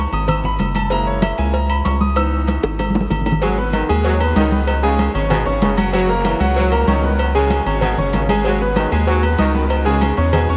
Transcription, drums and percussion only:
0.12 high conga, low agogo
0.28 cowbell, high conga, low conga, low agogo
0.44 high conga, low conga
0.59 cowbell, high conga, low agogo
0.75 cowbell, high conga, low agogo
0.90 cowbell, high conga, low agogo
1.06 high conga
1.22 cowbell, high conga, low agogo
1.38 high conga, low agogo
1.54 cowbell, high conga
1.70 high conga, low agogo
1.85 cowbell, high conga, low timbale, low agogo
2.01 high conga
2.16 cowbell, high conga, low agogo
2.32 high conga
2.47 cowbell, high conga, low agogo
2.63 high bongo, high conga, low agogo
2.79 cowbell, high bongo, high conga, low agogo
2.90 high conga
2.95 low bongo
3.00 high conga
3.10 cowbell, low bongo, low conga, low agogo
3.21 low conga
3.26 cowbell, low bongo, low agogo
3.32 low conga
3.42 cowbell, high conga, low agogo
3.58 high conga
3.73 cowbell, high conga, low agogo
3.89 high conga, low agogo
4.04 cowbell, high conga
4.20 high conga, low agogo
4.36 cowbell, high conga, low timbale, low agogo
4.52 high conga
4.67 cowbell, high conga, low agogo
4.84 high conga
4.99 cowbell, high conga, low agogo
5.15 high conga, low agogo
5.30 cowbell, high conga, low conga, low agogo
5.47 high conga
5.62 cowbell, high conga, low timbale, low agogo
5.77 cowbell, high conga, low agogo
5.93 cowbell, low agogo
6.09 high conga
6.25 cowbell, high conga, low agogo
6.40 high conga, low agogo
6.56 cowbell, high conga
6.72 high conga, low agogo
6.88 cowbell, high conga, low agogo
7.03 high conga
7.19 cowbell, high conga, low agogo
7.35 high conga
7.50 cowbell, high conga, low agogo
7.66 high conga, low agogo
7.81 cowbell, high conga, low conga, low agogo
7.98 high conga, low conga
8.13 cowbell, high conga, low timbale, low agogo
8.29 cowbell, high conga, low agogo
8.44 cowbell, low agogo
8.60 high conga
8.76 cowbell, high conga, low agogo
8.92 high conga, low agogo
9.07 cowbell, high conga
9.23 high conga, low agogo
9.38 cowbell, high conga, low agogo
9.55 high conga
9.70 cowbell, high conga, low agogo
9.86 high conga
10.01 cowbell, high conga, low agogo
10.17 high conga, low agogo
10.33 cowbell, high conga, low conga, low agogo
10.49 high conga

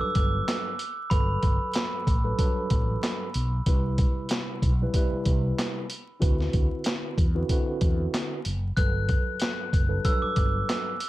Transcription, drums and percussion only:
0.15 kick, closed hi-hat
0.48 snare, clap, closed hi-hat
0.79 closed hi-hat
1.11 kick, closed hi-hat
1.43 kick, closed hi-hat
1.74 snare, clap, closed hi-hat
2.07 kick, closed hi-hat
2.39 kick, closed hi-hat
2.70 kick, closed hi-hat
3.03 snare, clap, closed hi-hat
3.34 closed hi-hat
3.66 kick, closed hi-hat
3.98 kick, closed hi-hat
4.29 snare, clap, closed hi-hat
4.62 kick, closed hi-hat
4.94 kick, closed hi-hat
5.26 kick, closed hi-hat
5.59 snare, clap, closed hi-hat
5.90 closed hi-hat
6.22 kick, closed hi-hat
6.40 snare
6.53 kick, closed hi-hat
6.84 snare, clap, closed hi-hat
7.18 kick, closed hi-hat
7.49 kick, closed hi-hat
7.81 kick, closed hi-hat
8.14 snare, clap, closed hi-hat
8.45 closed hi-hat
8.77 kick, closed hi-hat
9.09 kick, closed hi-hat
9.40 snare, clap, closed hi-hat
9.73 kick, closed hi-hat
10.05 kick, closed hi-hat
10.36 kick, closed hi-hat
10.69 snare, clap, closed hi-hat
11.00 closed hi-hat

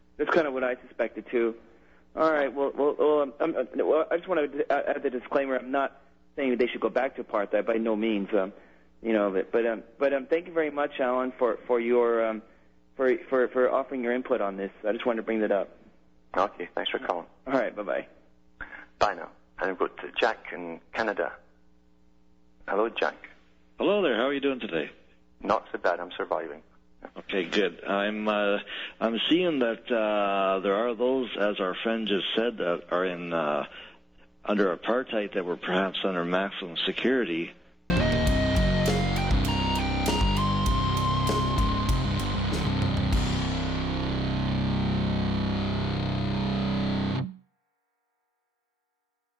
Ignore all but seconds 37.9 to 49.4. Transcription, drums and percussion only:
37.97 mid tom
38.12 floor tom
38.27 kick, ride
38.56 kick, ride
38.86 snare, ride
39.16 ride
39.31 kick
39.45 ride
39.75 ride
40.06 snare, ride
40.21 kick
40.37 ride
40.66 kick, ride
40.97 ride
41.27 snare, ride
41.58 kick, ride
41.89 kick, ride
42.19 ride
42.52 snare
42.82 mid tom
42.97 floor tom
43.13 kick, crash

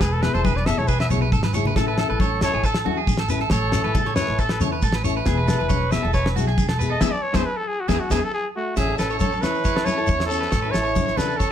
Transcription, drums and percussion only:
0.00 kick, snare, muted conga, low agogo, shekere
0.22 snare, low agogo
0.35 shekere
0.45 kick, high conga, low conga, shekere
0.57 snare
0.66 snare, low agogo, shekere
0.88 kick, muted conga, shekere
1.00 snare, low agogo
1.10 high conga, low conga, shekere
1.22 high conga
1.32 kick, high conga, shekere
1.43 snare, high conga, low agogo
1.54 low conga, shekere
1.65 low conga, shekere
1.76 kick, snare, muted conga, low agogo, shekere
1.98 snare, low agogo
2.20 kick, high conga, shekere
2.41 snare, low agogo, shekere
2.64 kick, muted conga, shekere
2.74 snare, low agogo
2.86 muted conga, high conga
3.07 kick, high conga, shekere
3.17 snare, low agogo
3.29 muted conga, shekere
3.40 snare
3.50 kick, snare, muted conga, low agogo, shekere
3.72 snare, low agogo, shekere
3.95 kick, high conga, low conga, shekere
4.05 snare
4.16 snare, low agogo, shekere
4.39 kick, muted conga, shekere
4.49 snare, low agogo
4.60 muted conga, high conga, low conga, shekere
4.82 kick, high conga, shekere
4.92 snare, low agogo
5.05 muted conga, shekere
5.26 kick, snare, muted conga, low agogo, shekere
5.48 snare, low agogo, shekere
5.70 kick, high conga, shekere
5.91 snare, low agogo, shekere
6.14 kick, snare, muted conga, shekere
6.25 snare, low agogo
6.36 muted conga, high conga, shekere
6.48 snare
6.58 kick, high conga, shekere
6.69 snare, low agogo
6.80 muted conga, shekere
7.01 kick, snare, high conga, low agogo, shekere
7.34 kick, snare, high conga, low agogo, shekere
7.88 kick, snare, high conga, low agogo, shekere
8.10 kick, snare, high conga, low agogo, shekere
8.76 kick, snare, crash, muted conga, low agogo, shekere
8.99 snare, muted conga, low agogo, shekere
9.10 shekere
9.20 kick, high conga, shekere
9.32 shekere
9.43 snare, low agogo, shekere
9.55 shekere
9.64 kick, snare, muted conga, shekere
9.76 snare, low agogo
9.86 high conga, shekere
9.98 shekere
10.07 kick, high conga, shekere
10.20 snare, low agogo, shekere
10.31 shekere
10.42 snare
10.52 kick, snare, muted conga, low agogo, shekere
10.74 snare, muted conga, low agogo, shekere
10.85 shekere
10.96 kick, high conga, low conga, shekere
11.07 snare, shekere
11.17 snare, muted conga, high conga, low conga, low agogo, shekere
11.30 shekere
11.40 kick, snare, muted conga, shekere

